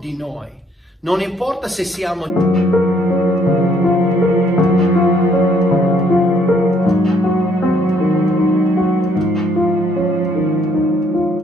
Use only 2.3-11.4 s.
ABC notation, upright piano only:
X:1
M:6/8
L:1/8
Q:3/8=53
K:F#
V:1 name="Upright piano"
F,, A C C, E A | F,, E C C, E A | G,, F ^B, D, D F | G,, E C D, D E |]